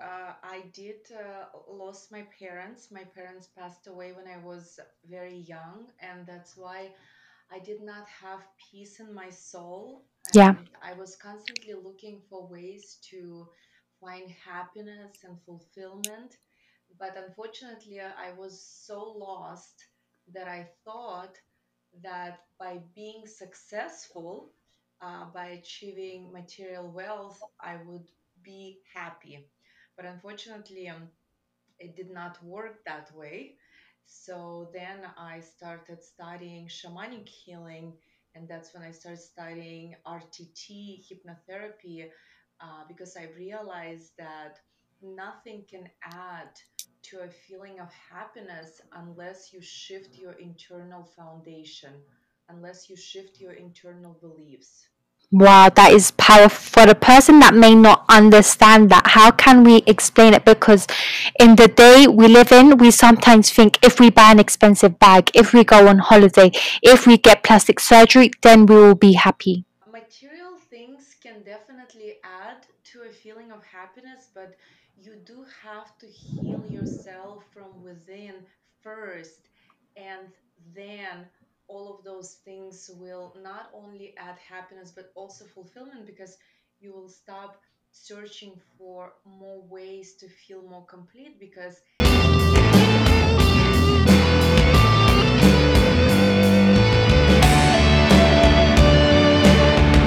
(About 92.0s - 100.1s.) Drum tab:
CC |----------------|----------------|x---x---x---x---|
HH |x-x-x-x-x-x-x-x-|x-x-x-x-x-x-----|----------------|
SD |----o-------o---|----o----------o|----o-------o---|
BD |o--o--o-o------o|o-o---o-----ooo-|o-----o-o-----oo|